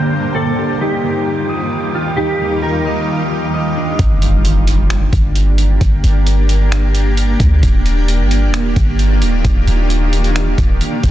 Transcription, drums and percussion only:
3.99 kick, closed hi-hat
4.22 closed hi-hat
4.45 closed hi-hat
4.67 closed hi-hat
4.90 finger snap, closed hi-hat
5.13 kick, closed hi-hat
5.35 closed hi-hat
5.58 closed hi-hat
5.81 kick, closed hi-hat
6.04 closed hi-hat
6.26 closed hi-hat
6.49 closed hi-hat
6.72 finger snap, closed hi-hat
6.95 closed hi-hat
7.17 closed hi-hat
7.40 kick, closed hi-hat
7.63 kick, closed hi-hat
7.86 closed hi-hat
8.08 closed hi-hat
8.31 closed hi-hat
8.54 finger snap, closed hi-hat
8.76 kick, closed hi-hat
8.99 closed hi-hat
9.22 closed hi-hat
9.45 kick, closed hi-hat
9.67 closed hi-hat
9.90 closed hi-hat
10.13 closed hi-hat
10.24 closed hi-hat
10.36 finger snap, closed hi-hat
10.58 kick, closed hi-hat
10.81 closed hi-hat
11.03 kick, closed hi-hat

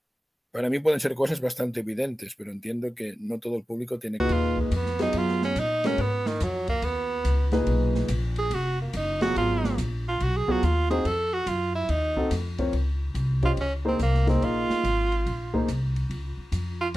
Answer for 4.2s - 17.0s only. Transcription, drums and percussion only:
4.29 ride
4.57 kick
4.72 hi-hat pedal, ride
4.86 snare
4.99 snare, ride
5.13 ride
5.28 snare
5.42 snare
5.56 hi-hat pedal, ride
5.84 snare, ride
5.98 ride
6.26 snare
6.40 hi-hat pedal, ride
6.67 kick, ride
6.82 ride
7.25 hi-hat pedal, ride
7.51 snare, ride
7.67 ride
7.95 snare
8.08 hi-hat pedal, ride
8.36 ride
8.51 ride
8.93 hi-hat pedal, ride
9.21 snare, ride
9.36 ride
9.64 snare
9.78 hi-hat pedal, ride
10.20 ride
10.48 kick
10.63 hi-hat pedal, ride
10.91 ride
11.05 ride
11.47 hi-hat pedal, ride
11.89 ride
12.17 kick
12.31 snare, hi-hat pedal, ride
12.58 kick, ride
12.73 ride
13.15 hi-hat pedal, ride
13.42 kick, ride
13.57 ride
13.99 hi-hat pedal, ride
14.14 snare
14.27 snare, ride
14.42 ride
14.70 snare
14.84 hi-hat pedal, ride
15.12 ride
15.27 ride
15.54 kick
15.68 hi-hat pedal, ride
15.96 ride
16.11 ride
16.52 hi-hat pedal, ride

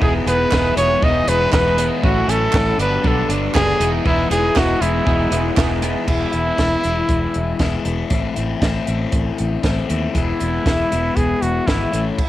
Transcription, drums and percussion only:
0.02 kick
0.27 closed hi-hat
0.52 kick, snare, clap
0.77 closed hi-hat
1.02 kick
1.28 closed hi-hat
1.53 kick, snare, clap
1.78 closed hi-hat
2.03 kick
2.29 closed hi-hat
2.53 kick, snare, clap
2.79 closed hi-hat
3.04 kick
3.30 closed hi-hat
3.55 kick, snare, clap
3.81 closed hi-hat
4.06 kick
4.31 closed hi-hat
4.56 kick, snare, clap
4.82 closed hi-hat
5.07 kick
5.32 closed hi-hat
5.57 kick, snare, clap
5.82 closed hi-hat
6.08 kick, crash
6.33 closed hi-hat
6.58 kick, snare, closed hi-hat
6.84 closed hi-hat
7.09 kick, closed hi-hat
7.34 closed hi-hat
7.59 kick, snare, closed hi-hat
7.85 closed hi-hat
8.10 kick, closed hi-hat
8.36 closed hi-hat
8.62 kick, snare, closed hi-hat
8.87 closed hi-hat
9.12 kick, closed hi-hat
9.38 closed hi-hat
9.64 kick, snare, closed hi-hat
9.90 closed hi-hat
10.15 kick, closed hi-hat
10.40 closed hi-hat
10.66 kick, snare, closed hi-hat
10.92 closed hi-hat
11.17 kick, closed hi-hat
11.42 closed hi-hat
11.67 kick, snare, closed hi-hat
11.93 closed hi-hat
12.18 kick, crash

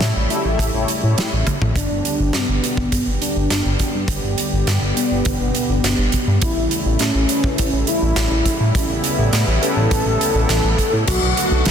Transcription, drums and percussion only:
0.01 snare, closed hi-hat
0.30 closed hi-hat
0.59 kick, closed hi-hat
0.88 closed hi-hat
1.18 snare, closed hi-hat
1.47 kick, closed hi-hat, high tom
1.62 mid tom
1.76 kick, closed hi-hat
2.05 closed hi-hat
2.33 snare, closed hi-hat
2.64 closed hi-hat
2.77 kick
2.92 kick, closed hi-hat
3.22 closed hi-hat
3.50 snare, closed hi-hat
3.79 kick, closed hi-hat
4.08 kick, closed hi-hat
4.38 closed hi-hat
4.67 snare, closed hi-hat
4.97 closed hi-hat
5.25 kick, closed hi-hat
5.55 closed hi-hat
5.84 snare, closed hi-hat
6.12 kick, closed hi-hat
6.42 kick, closed hi-hat
6.71 closed hi-hat
6.99 snare, closed hi-hat
7.29 closed hi-hat
7.44 kick
7.58 kick, closed hi-hat
7.87 closed hi-hat
8.16 snare, closed hi-hat
8.46 kick, closed hi-hat
8.75 kick, closed hi-hat
9.04 closed hi-hat
9.33 snare, closed hi-hat
9.63 closed hi-hat
9.91 kick, closed hi-hat
10.21 closed hi-hat
10.49 snare, closed hi-hat
10.78 kick, closed hi-hat
11.07 kick, closed hi-hat, crash
11.37 closed hi-hat
11.65 snare, closed hi-hat

